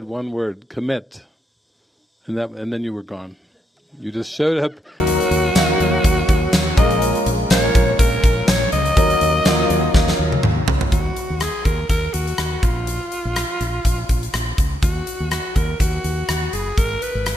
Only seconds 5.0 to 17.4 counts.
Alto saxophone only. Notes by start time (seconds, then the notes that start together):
Already playing: F#4
6.77 D#5
7.51 C#5
8.00 A#4
8.48 C#5
8.73 D#5
10.92 F#4
11.41 G#4
11.65 A#4
11.90 A#4
12.14 F#4
12.63 F4
14.83 F#4
15.31 F#4
15.56 A#4
15.80 F#4
16.53 G#4
16.78 A#4
17.02 B4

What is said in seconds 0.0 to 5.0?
one word: commit, and that, and then you were gone. You just showed up